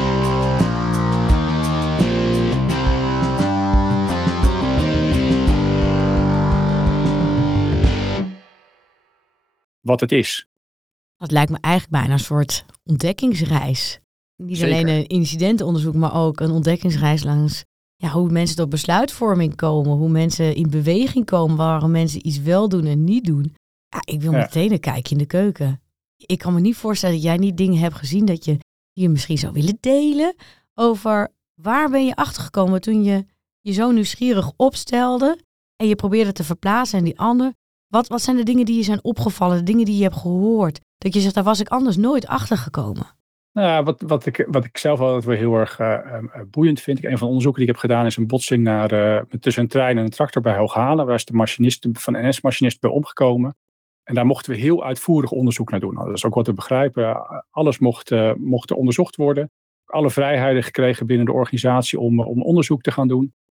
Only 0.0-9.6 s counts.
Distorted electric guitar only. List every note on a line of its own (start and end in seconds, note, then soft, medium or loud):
0.00 0.59 C3 medium
0.00 0.60 G3 loud
0.00 0.60 C4 loud
0.61 1.29 A#2 medium
0.61 1.29 F3 medium
0.61 1.29 A#3 medium
1.29 1.98 D#3 medium
1.29 1.99 A#3 medium
1.29 1.99 D#4 loud
2.00 2.51 A#2 medium
2.00 2.51 F3 medium
2.00 2.51 A#3 loud
2.53 2.68 C3 medium
2.53 2.69 G3 medium
2.69 3.37 C3 medium
2.69 3.38 G3 loud
2.69 3.38 C4 loud
3.39 4.07 G3 medium
3.39 4.07 D4 medium
3.39 4.08 G4 medium
4.09 4.42 F3 medium
4.09 4.43 C4 medium
4.09 4.43 F4 medium
4.43 4.59 F#3 medium
4.43 4.60 C#4 medium
4.61 4.77 C3 medium
4.61 4.77 G3 loud
4.78 5.12 D#3 medium
4.78 5.12 A#3 medium
4.78 5.12 D#4 loud
5.12 5.46 C3 medium
5.12 5.46 G3 medium
5.12 5.46 C4 medium
5.46 7.82 G2 medium
5.46 7.84 D3 loud
5.50 7.86 G3 loud
7.83 8.14 G2 medium
7.83 8.15 D3 loud
7.83 8.16 G3 loud